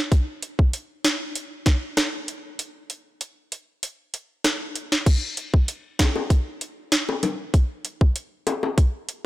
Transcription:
0.12 kick medium
0.12 closed hi-hat medium
0.42 closed hi-hat medium
0.59 kick medium
0.73 closed hi-hat medium
1.04 snare loud
1.04 closed hi-hat medium
1.35 closed hi-hat medium
1.66 kick loud
1.66 snare medium
1.66 closed hi-hat medium
1.97 cross-stick medium
1.97 snare loud
1.97 closed hi-hat medium
2.28 closed hi-hat soft
2.59 closed hi-hat medium
2.90 closed hi-hat medium
3.21 closed hi-hat medium
3.52 closed hi-hat soft
3.83 closed hi-hat medium
4.14 closed hi-hat medium
4.44 cross-stick medium
4.44 snare loud
4.44 closed hi-hat medium
4.76 closed hi-hat medium
4.92 snare medium
5.06 kick loud
5.06 closed hi-hat medium
5.06 crash medium
5.37 closed hi-hat medium
5.54 kick medium
5.68 closed hi-hat medium
5.99 kick loud
5.99 snare loud
5.99 closed hi-hat medium
5.99 high bongo medium
6.16 high bongo medium
6.30 kick loud
6.30 closed hi-hat medium
6.61 closed hi-hat medium
6.92 snare loud
6.92 closed hi-hat medium
7.09 high bongo medium
7.23 closed hi-hat medium
7.23 low bongo medium
7.54 kick loud
7.54 closed hi-hat medium
7.85 closed hi-hat medium
8.01 kick medium
8.16 closed hi-hat medium
8.47 closed hi-hat medium
8.47 high bongo medium
8.63 high bongo medium
8.78 kick loud
8.78 closed hi-hat medium
9.09 closed hi-hat medium

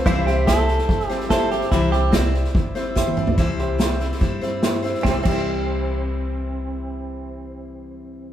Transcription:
0.06 0.78 C2 medium
0.06 0.27 C3 medium
0.06 0.27 E3 medium
0.06 0.27 G3 medium
0.06 0.27 C4 medium
0.06 0.26 E4 medium
0.06 0.27 E4 loud
0.06 3.35 C5 medium
0.06 0.26 C5 medium
0.06 0.27 F5 medium
0.06 kick loud
0.06 snare soft
0.27 0.47 G3 soft
0.27 0.48 C4 medium
0.27 0.48 E4 soft
0.27 0.47 G4 medium
0.27 0.48 C5 medium
0.27 3.36 E5 medium
0.27 snare soft
0.45 1.11 G3 medium
0.45 0.79 E4 medium
0.45 0.79 G4 medium
0.45 1.08 A4 medium
0.45 0.80 C5 medium
0.45 kick medium
0.45 snare loud
0.45 hi-hat pedal medium
0.49 1.11 C4 medium
0.49 1.10 E4 medium
0.49 1.09 C5 medium
0.68 snare soft
0.79 snare soft
0.89 1.61 G1 medium
0.89 kick loud
0.89 snare soft
1.00 snare soft
1.08 1.30 G3 soft
1.08 1.30 C4 medium
1.08 1.31 E4 medium
1.08 1.28 G4 medium
1.08 1.30 C5 medium
1.08 snare soft
1.20 snare soft
1.29 1.52 G3 medium
1.29 1.52 C4 medium
1.29 1.62 E4 medium
1.29 1.51 E4 medium
1.29 1.62 G4 medium
1.29 1.51 A4 medium
1.29 1.63 C5 medium
1.29 1.50 C5 medium
1.29 kick medium
1.29 snare medium
1.29 hi-hat pedal medium
1.51 1.72 G3 medium
1.51 1.72 C4 soft
1.51 1.73 E4 medium
1.51 1.71 G4 medium
1.51 1.72 C5 medium
1.51 snare soft
1.61 snare soft
1.71 2.44 C2 medium
1.71 1.93 C3 medium
1.71 1.93 E3 medium
1.71 1.93 G3 medium
1.71 1.93 C4 loud
1.71 1.92 E4 medium
1.71 1.92 E4 loud
1.71 1.92 C5 loud
1.71 kick loud
1.71 snare soft
1.92 2.11 G3 soft
1.92 2.12 C4 medium
1.92 2.13 E4 medium
1.92 2.13 G4 medium
1.92 2.13 C5 medium
1.92 snare soft
2.10 2.75 G3 medium
2.10 2.33 C4 medium
2.10 2.75 C4 medium
2.10 2.44 E4 medium
2.10 2.74 E4 medium
2.10 2.45 G4 medium
2.10 2.74 C5 medium
2.10 2.46 D5 medium
2.10 kick medium
2.10 snare loud
2.10 hi-hat pedal medium
2.34 snare soft
2.44 snare soft
2.55 3.27 G1 medium
2.55 kick loud
2.55 snare soft
2.75 2.94 G3 soft
2.75 2.95 C4 medium
2.75 2.96 E4 medium
2.75 2.96 C5 medium
2.75 snare soft
2.95 3.17 G3 medium
2.95 3.17 C4 medium
2.95 3.28 E4 medium
2.95 3.16 E4 medium
2.95 3.29 G4 medium
2.95 3.16 C5 medium
2.95 3.29 C5 medium
2.95 kick medium
2.95 snare medium
2.95 hi-hat pedal medium
3.07 high tom medium
3.17 3.37 G3 soft
3.17 3.38 C4 medium
3.17 3.38 E4 soft
3.17 3.38 C5 medium
3.17 mid tom medium
3.27 floor tom medium
3.38 4.10 C2 medium
3.38 3.80 C3 medium
3.38 3.80 E3 medium
3.38 3.77 G3 medium
3.38 3.78 C4 medium
3.38 3.79 E4 medium
3.38 3.79 C5 loud
3.38 kick loud
3.38 snare soft
3.58 3.75 E4 medium
3.58 3.75 G4 medium
3.58 3.76 C5 medium
3.58 snare soft
3.78 4.00 G3 medium
3.78 4.00 C4 medium
3.78 4.12 E4 medium
3.78 4.00 E4 medium
3.78 4.12 G4 medium
3.78 4.12 C5 medium
3.78 3.99 C5 medium
3.78 snare loud
3.78 hi-hat pedal medium
4.00 4.18 G3 medium
4.00 4.19 C4 medium
4.00 4.20 E4 medium
4.00 4.20 C5 medium
4.00 snare soft
4.12 snare soft
4.20 4.93 G2 medium
4.20 4.41 G3 medium
4.20 4.42 C4 medium
4.20 4.41 E4 medium
4.20 4.40 C5 medium
4.20 kick medium
4.20 snare soft
4.41 4.83 G3 soft
4.41 4.83 C4 soft
4.41 4.83 E4 soft
4.41 4.81 C5 medium
4.41 snare soft
4.61 4.95 E4 medium
4.61 4.95 G4 medium
4.61 4.95 C5 medium
4.61 snare loud
4.61 hi-hat pedal medium
4.83 5.05 G3 soft
4.83 5.05 C4 soft
4.83 5.05 E4 medium
4.83 5.04 C5 medium
4.83 snare soft
4.95 snare soft
5.01 5.16 C2 medium
5.01 5.22 C3 medium
5.01 5.25 E3 medium
5.01 5.16 C4 medium
5.01 5.14 E4 medium
5.01 kick loud
5.05 5.27 G3 medium
5.05 5.29 C4 loud
5.05 5.16 G4 medium
5.05 5.18 C5 medium
5.05 snare medium
5.10 5.31 E4 medium
5.10 5.33 C5 medium
5.21 8.33 C3 medium
5.21 8.27 C4 loud
5.21 8.24 E4 medium
5.25 8.29 C2 medium
5.25 8.33 E3 medium
5.25 8.33 G3 medium
5.25 8.28 G4 medium
5.25 kick loud
5.25 crash medium
5.29 8.33 C4 medium
5.29 8.33 E4 medium
5.29 8.32 C5 medium
5.29 8.33 C5 medium

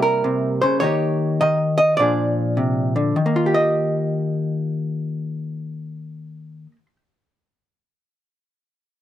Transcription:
0.00 0.23 C3 medium
0.00 0.80 G3 soft
0.00 0.82 A#3 soft
0.00 0.81 E4 medium
0.00 0.61 A#4 medium
0.24 0.63 C3 medium
0.62 0.82 C#3 medium
0.62 0.80 C5 medium
0.80 1.40 D#3 medium
0.80 1.96 A#3 soft
0.80 1.97 D#4 soft
0.80 1.97 G4 soft
0.80 1.39 C#5 loud
1.41 1.96 D#3 medium
1.41 1.76 D#5 medium
1.78 1.96 D#5 loud
1.97 3.13 A#2 medium
1.97 3.25 F3 soft
1.97 3.13 D4 soft
1.97 3.14 D5 medium
2.01 3.14 G#4 soft
2.57 2.95 C3 medium
2.96 3.15 D3 medium
3.16 6.66 D#3 medium
3.26 6.76 A#3 medium
3.36 6.86 F4 medium
3.46 6.96 G4 medium
3.54 6.71 D#5 medium

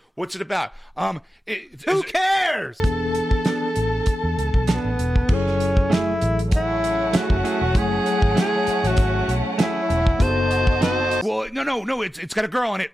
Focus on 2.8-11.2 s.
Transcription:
2.80 5.25 E3 medium
2.80 4.68 A4 medium
2.80 5.26 A4 medium
2.80 5.26 A5 medium
2.80 kick loud
2.84 3.20 E1 loud
2.84 5.26 B3 medium
2.84 5.26 D4 medium
2.84 2.92 G#4 medium
2.84 closed hi-hat medium
2.93 5.30 A4 medium
3.15 closed hi-hat medium
3.31 kick medium
3.45 3.68 B3 medium
3.45 3.68 D4 medium
3.45 3.68 A4 medium
3.45 snare loud
3.45 closed hi-hat medium
3.76 4.00 A1 medium
3.76 closed hi-hat medium
4.06 kick medium
4.06 closed hi-hat medium
4.24 4.34 E2 medium
4.37 4.50 C#2 medium
4.37 closed hi-hat medium
4.54 4.78 B1 medium
4.54 kick medium
4.67 4.90 B3 medium
4.67 4.90 D4 medium
4.67 4.90 A4 medium
4.67 snare loud
4.67 closed hi-hat medium
4.72 5.35 B3 medium
4.84 4.95 A1 medium
4.99 5.22 E1 medium
4.99 closed hi-hat medium
5.16 kick medium
5.28 6.17 F#1 medium
5.28 7.70 F#3 medium
5.28 7.71 E4 medium
5.28 7.71 G#4 medium
5.28 7.72 A4 medium
5.28 kick loud
5.28 crash medium
5.34 5.95 C#4 medium
5.47 snare soft
5.60 closed hi-hat medium
5.77 kick medium
5.90 6.12 A3 medium
5.90 6.13 E4 medium
5.90 6.39 E4 medium
5.90 6.13 G#4 medium
5.90 snare loud
5.90 closed hi-hat medium
6.22 7.10 A1 medium
6.22 closed hi-hat medium
6.39 closed hi-hat medium
6.51 10.15 A3 medium
6.51 10.15 C#4 medium
6.51 10.16 F#5 medium
6.51 kick medium
6.51 closed hi-hat medium
6.56 7.19 E4 medium
6.84 closed hi-hat medium
7.13 7.35 A3 medium
7.13 7.35 E4 medium
7.13 7.36 G#4 medium
7.13 muted fingered electric bass stroke soft
7.13 snare loud
7.13 closed hi-hat loud
7.17 7.80 F#4 medium
7.30 7.41 F#1 medium
7.30 kick medium
7.44 7.62 A3 medium
7.44 7.62 E4 medium
7.44 7.62 G#4 medium
7.44 closed hi-hat medium
7.61 7.75 E1 medium
7.74 7.98 F#1 loud
7.74 10.15 F#3 medium
7.74 10.17 A3 medium
7.74 10.16 E4 medium
7.74 10.16 G#4 medium
7.74 8.38 G#4 medium
7.74 kick loud
7.74 closed hi-hat medium
8.06 closed hi-hat medium
8.22 8.33 G#1 medium
8.22 kick loud
8.35 8.57 A3 medium
8.35 8.58 E4 medium
8.35 8.58 G#4 medium
8.35 snare loud
8.35 closed hi-hat medium
8.41 8.89 G#4 medium
8.67 muted fingered electric bass stroke soft
8.67 closed hi-hat medium
8.84 8.94 A1 medium
8.84 9.34 F#4 loud
8.84 closed hi-hat medium
8.97 9.21 G#1 loud
8.97 kick loud
8.97 closed hi-hat loud
9.28 9.41 B1 medium
9.28 closed hi-hat medium
9.58 9.80 A3 medium
9.58 9.81 E4 medium
9.58 10.24 E4 medium
9.58 9.81 G#4 medium
9.58 snare loud
9.58 closed hi-hat loud
9.90 10.13 E1 medium
9.90 closed hi-hat medium
10.07 kick medium
10.19 11.21 F#1 loud
10.19 11.21 B3 medium
10.19 11.21 D#4 medium
10.19 11.21 F#4 medium
10.19 10.28 G#4 medium
10.19 10.82 C5 loud
10.19 11.21 D#5 medium
10.19 11.21 A5 medium
10.19 kick loud
10.19 closed hi-hat medium
10.29 11.21 A4 medium
10.51 closed hi-hat medium
10.67 kick loud
10.81 11.03 C4 medium
10.81 11.03 D#4 medium
10.81 11.03 A4 medium
10.81 11.21 C5 loud
10.81 snare loud
10.81 closed hi-hat medium
11.11 closed hi-hat medium

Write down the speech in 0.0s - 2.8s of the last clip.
What's it about? Um, it, who cares?